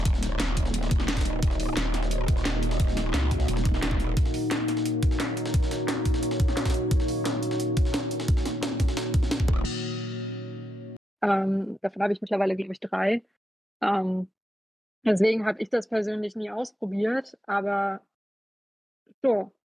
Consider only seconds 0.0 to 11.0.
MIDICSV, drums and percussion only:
0, 0, Header, 1, 2, 480
1, 0, Start_track
1, 0, Tempo, 342857
1, 77, Time_signature, 4, 2, 24, 8
1, 15352, End_track
2, 0, Start_track
2, 0, Title_t, "Drums"
2, 76, Note_on_c, 9, 36, 122
2, 76, Note_on_c, 9, 42, 89
2, 196, Note_on_c, 9, 38, 40
2, 216, Note_off_c, 9, 36, 0
2, 216, Note_off_c, 9, 42, 0
2, 316, Note_off_c, 9, 38, 0
2, 316, Note_on_c, 9, 38, 58
2, 316, Note_on_c, 9, 42, 70
2, 456, Note_off_c, 9, 38, 0
2, 456, Note_off_c, 9, 42, 0
2, 556, Note_on_c, 9, 38, 117
2, 556, Note_on_c, 9, 42, 93
2, 676, Note_on_c, 9, 40, 57
2, 696, Note_off_c, 9, 38, 0
2, 696, Note_off_c, 9, 42, 0
2, 796, Note_on_c, 9, 36, 67
2, 796, Note_on_c, 9, 42, 76
2, 816, Note_off_c, 9, 40, 0
2, 916, Note_on_c, 9, 38, 51
2, 936, Note_off_c, 9, 36, 0
2, 936, Note_off_c, 9, 42, 0
2, 1035, Note_on_c, 9, 42, 93
2, 1036, Note_off_c, 9, 42, 0
2, 1036, Note_on_c, 9, 42, 88
2, 1056, Note_off_c, 9, 38, 0
2, 1157, Note_on_c, 9, 38, 52
2, 1176, Note_off_c, 9, 42, 0
2, 1275, Note_on_c, 9, 42, 67
2, 1276, Note_off_c, 9, 42, 0
2, 1276, Note_on_c, 9, 36, 116
2, 1276, Note_on_c, 9, 42, 71
2, 1297, Note_off_c, 9, 38, 0
2, 1395, Note_on_c, 9, 40, 50
2, 1397, Note_on_c, 9, 38, 45
2, 1416, Note_off_c, 9, 36, 0
2, 1416, Note_off_c, 9, 42, 0
2, 1515, Note_off_c, 9, 38, 0
2, 1515, Note_on_c, 9, 38, 124
2, 1515, Note_on_c, 9, 42, 91
2, 1516, Note_off_c, 9, 38, 0
2, 1516, Note_off_c, 9, 42, 0
2, 1516, Note_on_c, 9, 38, 97
2, 1516, Note_on_c, 9, 42, 81
2, 1535, Note_off_c, 9, 40, 0
2, 1635, Note_off_c, 9, 38, 0
2, 1635, Note_off_c, 9, 42, 0
2, 1635, Note_on_c, 9, 38, 84
2, 1635, Note_on_c, 9, 42, 64
2, 1636, Note_off_c, 9, 38, 0
2, 1636, Note_on_c, 9, 36, 63
2, 1636, Note_on_c, 9, 38, 38
2, 1695, Note_off_c, 9, 38, 0
2, 1695, Note_off_c, 9, 42, 0
2, 1695, Note_on_c, 9, 38, 91
2, 1695, Note_on_c, 9, 42, 65
2, 1755, Note_off_c, 9, 42, 0
2, 1755, Note_on_c, 9, 42, 65
2, 1776, Note_off_c, 9, 36, 0
2, 1835, Note_off_c, 9, 38, 0
2, 1895, Note_off_c, 9, 42, 0
2, 1995, Note_on_c, 9, 42, 93
2, 1996, Note_off_c, 9, 42, 0
2, 1996, Note_on_c, 9, 36, 126
2, 1996, Note_on_c, 9, 42, 89
2, 2115, Note_on_c, 9, 38, 43
2, 2136, Note_off_c, 9, 36, 0
2, 2136, Note_off_c, 9, 42, 0
2, 2235, Note_on_c, 9, 42, 67
2, 2236, Note_on_c, 9, 46, 83
2, 2255, Note_off_c, 9, 38, 0
2, 2375, Note_off_c, 9, 42, 0
2, 2376, Note_off_c, 9, 46, 0
2, 2475, Note_on_c, 9, 38, 117
2, 2475, Note_on_c, 9, 42, 91
2, 2594, Note_on_c, 9, 40, 54
2, 2615, Note_off_c, 9, 38, 0
2, 2615, Note_off_c, 9, 42, 0
2, 2715, Note_off_c, 9, 40, 0
2, 2715, Note_on_c, 9, 40, 60
2, 2715, Note_on_c, 9, 42, 66
2, 2716, Note_off_c, 9, 42, 0
2, 2716, Note_on_c, 9, 42, 73
2, 2837, Note_on_c, 9, 38, 45
2, 2855, Note_off_c, 9, 40, 0
2, 2856, Note_off_c, 9, 42, 0
2, 2955, Note_on_c, 9, 42, 85
2, 2956, Note_off_c, 9, 42, 0
2, 2956, Note_on_c, 9, 42, 91
2, 2977, Note_off_c, 9, 38, 0
2, 3096, Note_off_c, 9, 42, 0
2, 3195, Note_on_c, 9, 42, 63
2, 3196, Note_off_c, 9, 42, 0
2, 3196, Note_on_c, 9, 36, 113
2, 3196, Note_on_c, 9, 42, 67
2, 3316, Note_on_c, 9, 38, 37
2, 3336, Note_off_c, 9, 36, 0
2, 3336, Note_off_c, 9, 42, 0
2, 3435, Note_off_c, 9, 38, 0
2, 3435, Note_on_c, 9, 38, 121
2, 3435, Note_on_c, 9, 42, 90
2, 3436, Note_off_c, 9, 38, 0
2, 3436, Note_off_c, 9, 42, 0
2, 3436, Note_on_c, 9, 38, 112
2, 3436, Note_on_c, 9, 42, 86
2, 3576, Note_off_c, 9, 38, 0
2, 3576, Note_off_c, 9, 42, 0
2, 3676, Note_on_c, 9, 42, 69
2, 3797, Note_on_c, 9, 38, 61
2, 3816, Note_off_c, 9, 42, 0
2, 3916, Note_on_c, 9, 36, 126
2, 3916, Note_on_c, 9, 42, 83
2, 3917, Note_off_c, 9, 42, 0
2, 3917, Note_on_c, 9, 42, 90
2, 3937, Note_off_c, 9, 38, 0
2, 4037, Note_on_c, 9, 38, 40
2, 4056, Note_off_c, 9, 36, 0
2, 4057, Note_off_c, 9, 42, 0
2, 4155, Note_on_c, 9, 40, 55
2, 4155, Note_on_c, 9, 42, 66
2, 4156, Note_off_c, 9, 38, 0
2, 4156, Note_off_c, 9, 42, 0
2, 4156, Note_on_c, 9, 38, 61
2, 4156, Note_on_c, 9, 42, 70
2, 4295, Note_off_c, 9, 40, 0
2, 4296, Note_off_c, 9, 38, 0
2, 4296, Note_off_c, 9, 42, 0
2, 4396, Note_on_c, 9, 38, 118
2, 4396, Note_on_c, 9, 42, 91
2, 4516, Note_on_c, 9, 40, 57
2, 4536, Note_off_c, 9, 38, 0
2, 4536, Note_off_c, 9, 42, 0
2, 4636, Note_on_c, 9, 36, 64
2, 4636, Note_on_c, 9, 42, 62
2, 4637, Note_off_c, 9, 42, 0
2, 4637, Note_on_c, 9, 42, 73
2, 4656, Note_off_c, 9, 40, 0
2, 4757, Note_on_c, 9, 38, 49
2, 4776, Note_off_c, 9, 36, 0
2, 4777, Note_off_c, 9, 42, 0
2, 4876, Note_on_c, 9, 42, 90
2, 4897, Note_off_c, 9, 38, 0
2, 4996, Note_on_c, 9, 38, 52
2, 5016, Note_off_c, 9, 42, 0
2, 5115, Note_on_c, 9, 42, 70
2, 5116, Note_on_c, 9, 36, 106
2, 5117, Note_off_c, 9, 42, 0
2, 5117, Note_on_c, 9, 42, 63
2, 5136, Note_off_c, 9, 38, 0
2, 5236, Note_on_c, 9, 38, 46
2, 5236, Note_on_c, 9, 40, 48
2, 5256, Note_off_c, 9, 36, 0
2, 5257, Note_off_c, 9, 42, 0
2, 5356, Note_off_c, 9, 38, 0
2, 5356, Note_on_c, 9, 38, 112
2, 5356, Note_on_c, 9, 42, 84
2, 5376, Note_off_c, 9, 40, 0
2, 5476, Note_off_c, 9, 38, 0
2, 5476, Note_on_c, 9, 36, 65
2, 5476, Note_on_c, 9, 38, 39
2, 5496, Note_off_c, 9, 42, 0
2, 5596, Note_on_c, 9, 42, 64
2, 5616, Note_off_c, 9, 36, 0
2, 5616, Note_off_c, 9, 38, 0
2, 5736, Note_off_c, 9, 42, 0
2, 5836, Note_on_c, 9, 36, 121
2, 5836, Note_on_c, 9, 42, 89
2, 5957, Note_on_c, 9, 38, 43
2, 5976, Note_off_c, 9, 36, 0
2, 5976, Note_off_c, 9, 42, 0
2, 6075, Note_on_c, 9, 46, 79
2, 6076, Note_on_c, 9, 42, 65
2, 6097, Note_off_c, 9, 38, 0
2, 6215, Note_off_c, 9, 46, 0
2, 6216, Note_off_c, 9, 42, 0
2, 6315, Note_on_c, 9, 38, 114
2, 6315, Note_on_c, 9, 42, 94
2, 6316, Note_off_c, 9, 38, 0
2, 6316, Note_off_c, 9, 42, 0
2, 6316, Note_on_c, 9, 38, 112
2, 6316, Note_on_c, 9, 42, 85
2, 6437, Note_on_c, 9, 40, 51
2, 6456, Note_off_c, 9, 38, 0
2, 6456, Note_off_c, 9, 42, 0
2, 6556, Note_on_c, 9, 42, 75
2, 6557, Note_off_c, 9, 40, 0
2, 6557, Note_off_c, 9, 42, 0
2, 6557, Note_on_c, 9, 40, 51
2, 6557, Note_on_c, 9, 42, 63
2, 6677, Note_on_c, 9, 38, 46
2, 6697, Note_off_c, 9, 40, 0
2, 6697, Note_off_c, 9, 42, 0
2, 6796, Note_on_c, 9, 42, 92
2, 6797, Note_off_c, 9, 42, 0
2, 6797, Note_on_c, 9, 42, 86
2, 6817, Note_off_c, 9, 38, 0
2, 6937, Note_off_c, 9, 42, 0
2, 7036, Note_on_c, 9, 36, 110
2, 7036, Note_on_c, 9, 42, 61
2, 7157, Note_on_c, 9, 38, 36
2, 7176, Note_off_c, 9, 36, 0
2, 7176, Note_off_c, 9, 42, 0
2, 7277, Note_off_c, 9, 38, 0
2, 7277, Note_on_c, 9, 38, 109
2, 7277, Note_on_c, 9, 42, 85
2, 7417, Note_off_c, 9, 38, 0
2, 7417, Note_off_c, 9, 42, 0
2, 7516, Note_on_c, 9, 42, 60
2, 7518, Note_off_c, 9, 42, 0
2, 7518, Note_on_c, 9, 42, 67
2, 7638, Note_on_c, 9, 38, 59
2, 7658, Note_off_c, 9, 42, 0
2, 7756, Note_on_c, 9, 36, 118
2, 7756, Note_on_c, 9, 42, 95
2, 7757, Note_off_c, 9, 42, 0
2, 7757, Note_on_c, 9, 42, 91
2, 7778, Note_off_c, 9, 38, 0
2, 7877, Note_on_c, 9, 38, 42
2, 7896, Note_off_c, 9, 36, 0
2, 7897, Note_off_c, 9, 42, 0
2, 7997, Note_off_c, 9, 38, 0
2, 7997, Note_on_c, 9, 38, 61
2, 7997, Note_on_c, 9, 42, 70
2, 8137, Note_off_c, 9, 38, 0
2, 8137, Note_off_c, 9, 42, 0
2, 8236, Note_on_c, 9, 38, 114
2, 8236, Note_on_c, 9, 42, 89
2, 8356, Note_on_c, 9, 40, 51
2, 8376, Note_off_c, 9, 38, 0
2, 8376, Note_off_c, 9, 42, 0
2, 8476, Note_on_c, 9, 36, 64
2, 8476, Note_on_c, 9, 42, 74
2, 8496, Note_off_c, 9, 40, 0
2, 8597, Note_on_c, 9, 38, 50
2, 8616, Note_off_c, 9, 36, 0
2, 8616, Note_off_c, 9, 42, 0
2, 8717, Note_on_c, 9, 42, 90
2, 8737, Note_off_c, 9, 38, 0
2, 8836, Note_on_c, 9, 38, 52
2, 8857, Note_off_c, 9, 42, 0
2, 8956, Note_on_c, 9, 42, 65
2, 8957, Note_off_c, 9, 42, 0
2, 8957, Note_on_c, 9, 36, 106
2, 8957, Note_on_c, 9, 42, 72
2, 8976, Note_off_c, 9, 38, 0
2, 9076, Note_on_c, 9, 40, 44
2, 9077, Note_on_c, 9, 38, 44
2, 9097, Note_off_c, 9, 36, 0
2, 9097, Note_off_c, 9, 42, 0
2, 9195, Note_off_c, 9, 38, 0
2, 9195, Note_on_c, 9, 38, 114
2, 9195, Note_on_c, 9, 42, 90
2, 9196, Note_off_c, 9, 38, 0
2, 9196, Note_off_c, 9, 42, 0
2, 9196, Note_on_c, 9, 38, 104
2, 9196, Note_on_c, 9, 42, 75
2, 9216, Note_off_c, 9, 40, 0
2, 9316, Note_off_c, 9, 38, 0
2, 9316, Note_on_c, 9, 36, 60
2, 9316, Note_on_c, 9, 38, 36
2, 9317, Note_off_c, 9, 38, 0
2, 9317, Note_off_c, 9, 42, 0
2, 9317, Note_on_c, 9, 38, 86
2, 9317, Note_on_c, 9, 42, 67
2, 9377, Note_off_c, 9, 38, 0
2, 9377, Note_off_c, 9, 42, 0
2, 9377, Note_on_c, 9, 38, 90
2, 9377, Note_on_c, 9, 42, 66
2, 9436, Note_off_c, 9, 42, 0
2, 9436, Note_on_c, 9, 42, 66
2, 9438, Note_off_c, 9, 42, 0
2, 9438, Note_on_c, 9, 42, 67
2, 9456, Note_off_c, 9, 36, 0
2, 9517, Note_off_c, 9, 38, 0
2, 9578, Note_off_c, 9, 42, 0
2, 9676, Note_on_c, 9, 42, 94
2, 9677, Note_off_c, 9, 42, 0
2, 9677, Note_on_c, 9, 36, 119
2, 9677, Note_on_c, 9, 42, 89
2, 9798, Note_on_c, 9, 38, 43
2, 9817, Note_off_c, 9, 36, 0
2, 9817, Note_off_c, 9, 42, 0
2, 9917, Note_on_c, 9, 42, 68
2, 9917, Note_on_c, 9, 46, 81
2, 9938, Note_off_c, 9, 38, 0
2, 10057, Note_off_c, 9, 42, 0
2, 10057, Note_off_c, 9, 46, 0
2, 10156, Note_on_c, 9, 38, 111
2, 10156, Note_on_c, 9, 42, 90
2, 10277, Note_on_c, 9, 40, 54
2, 10296, Note_off_c, 9, 38, 0
2, 10296, Note_off_c, 9, 42, 0
2, 10396, Note_on_c, 9, 42, 72
2, 10397, Note_off_c, 9, 42, 0
2, 10397, Note_on_c, 9, 42, 65
2, 10417, Note_off_c, 9, 40, 0
2, 10516, Note_on_c, 9, 38, 44
2, 10537, Note_off_c, 9, 42, 0
2, 10636, Note_on_c, 9, 42, 88
2, 10637, Note_off_c, 9, 42, 0
2, 10637, Note_on_c, 9, 42, 95
2, 10656, Note_off_c, 9, 38, 0
2, 10777, Note_off_c, 9, 42, 0
2, 10875, Note_on_c, 9, 42, 72
2, 10876, Note_off_c, 9, 42, 0
2, 10876, Note_on_c, 9, 42, 67
2, 10877, Note_on_c, 9, 36, 99
2, 10995, Note_on_c, 9, 38, 36
2, 11016, Note_off_c, 9, 42, 0
2, 11017, Note_off_c, 9, 36, 0
2, 11114, Note_off_c, 9, 38, 0
2, 11114, Note_on_c, 9, 38, 110
2, 11114, Note_on_c, 9, 42, 81
2, 11117, Note_off_c, 9, 38, 0
2, 11117, Note_on_c, 9, 38, 111
2, 11254, Note_off_c, 9, 42, 0
2, 11257, Note_off_c, 9, 38, 0
2, 11354, Note_on_c, 9, 42, 65
2, 11357, Note_off_c, 9, 42, 0
2, 11357, Note_on_c, 9, 42, 65
2, 11475, Note_on_c, 9, 38, 60
2, 11497, Note_off_c, 9, 42, 0
2, 11596, Note_on_c, 9, 42, 91
2, 11597, Note_on_c, 9, 36, 119
2, 11615, Note_off_c, 9, 38, 0
2, 11717, Note_on_c, 9, 38, 40
2, 11736, Note_off_c, 9, 42, 0
2, 11737, Note_off_c, 9, 36, 0
2, 11836, Note_on_c, 9, 40, 57
2, 11836, Note_on_c, 9, 42, 69
2, 11837, Note_off_c, 9, 38, 0
2, 11837, Note_off_c, 9, 42, 0
2, 11837, Note_on_c, 9, 38, 59
2, 11837, Note_on_c, 9, 42, 70
2, 11976, Note_off_c, 9, 40, 0
2, 11977, Note_off_c, 9, 38, 0
2, 11977, Note_off_c, 9, 42, 0
2, 12076, Note_on_c, 9, 38, 113
2, 12077, Note_off_c, 9, 38, 0
2, 12077, Note_on_c, 9, 38, 120
2, 12077, Note_on_c, 9, 42, 92
2, 12196, Note_on_c, 9, 40, 57
2, 12217, Note_off_c, 9, 38, 0
2, 12217, Note_off_c, 9, 42, 0
2, 12316, Note_off_c, 9, 40, 0
2, 12316, Note_on_c, 9, 40, 56
2, 12316, Note_on_c, 9, 42, 69
2, 12317, Note_off_c, 9, 42, 0
2, 12317, Note_on_c, 9, 36, 61
2, 12317, Note_on_c, 9, 42, 75
2, 12438, Note_on_c, 9, 38, 53
2, 12456, Note_off_c, 9, 40, 0
2, 12457, Note_off_c, 9, 36, 0
2, 12457, Note_off_c, 9, 42, 0
2, 12556, Note_on_c, 9, 42, 92
2, 12557, Note_off_c, 9, 38, 0
2, 12557, Note_off_c, 9, 42, 0
2, 12557, Note_on_c, 9, 38, 111
2, 12557, Note_on_c, 9, 42, 82
2, 12697, Note_off_c, 9, 38, 0
2, 12697, Note_off_c, 9, 42, 0
2, 12795, Note_on_c, 9, 42, 71
2, 12797, Note_off_c, 9, 42, 0
2, 12797, Note_on_c, 9, 36, 106
2, 12797, Note_on_c, 9, 42, 63
2, 12916, Note_on_c, 9, 40, 50
2, 12918, Note_on_c, 9, 38, 39
2, 12937, Note_off_c, 9, 36, 0
2, 12937, Note_off_c, 9, 42, 0
2, 13036, Note_off_c, 9, 38, 0
2, 13036, Note_on_c, 9, 38, 107
2, 13038, Note_off_c, 9, 38, 0
2, 13038, Note_on_c, 9, 38, 112
2, 13038, Note_on_c, 9, 42, 84
2, 13056, Note_off_c, 9, 40, 0
2, 13156, Note_off_c, 9, 38, 0
2, 13156, Note_on_c, 9, 38, 36
2, 13157, Note_on_c, 9, 36, 62
2, 13178, Note_off_c, 9, 42, 0
2, 13276, Note_off_c, 9, 36, 0
2, 13276, Note_on_c, 9, 36, 116
2, 13296, Note_off_c, 9, 38, 0
2, 13416, Note_off_c, 9, 36, 0
2, 15352, End_track
0, 0, End_of_file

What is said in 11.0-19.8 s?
Ähm, davon habe ich mittlerweile, glaube ich, drei. Ähm, Deswegen habe ich das persönlich nie ausprobiert, aber so,